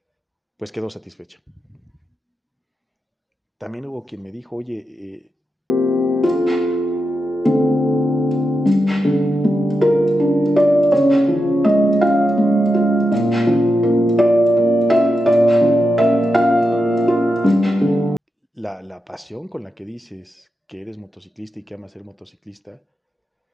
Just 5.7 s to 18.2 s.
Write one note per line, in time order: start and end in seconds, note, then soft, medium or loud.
5.70 6.26 C3 medium
5.70 6.20 F3 soft
5.70 6.20 A#3 soft
5.70 6.20 C4 soft
5.70 6.24 G4 medium
5.70 6.26 A#4 medium
5.70 6.26 C5 medium
6.23 7.41 F2 soft
6.23 8.26 F4 medium
7.45 8.63 D3 soft
7.45 8.63 A3 soft
7.45 8.63 C4 soft
8.66 10.87 G2 soft
9.05 9.66 D3 soft
9.44 10.04 G3 soft
9.81 10.41 F4 soft
9.81 10.56 A#4 medium
10.20 10.78 D4 soft
10.56 10.92 F4 soft
10.56 10.92 D5 medium
10.92 13.08 C#3 medium
10.92 11.65 C#5 medium
11.28 11.87 F3 soft
11.65 12.24 G#3 soft
11.65 12.02 D#5 medium
12.01 12.61 F4 soft
12.01 13.11 F5 medium
12.37 12.96 G#3 soft
12.74 13.11 F4 soft
13.12 15.23 A#2 medium
13.47 14.05 F3 soft
13.83 14.41 A#3 soft
14.19 14.77 F4 medium
14.19 14.91 D5 medium
14.57 15.14 A#3 soft
14.90 15.48 F4 medium
14.90 15.26 E5 medium
15.26 17.40 A#2 medium
15.26 15.98 D5 medium
15.61 16.20 F3 medium
15.98 16.57 A#3 medium
15.98 16.35 E5 loud
16.35 16.94 F4 medium
16.35 17.44 F5 medium
16.72 17.30 A#3 medium
17.08 17.44 F4 medium
17.44 18.17 G2 medium
17.81 18.17 D3 medium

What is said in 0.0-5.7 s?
pues quedó satisfecha. También hubo quien me dijo, oye, eh,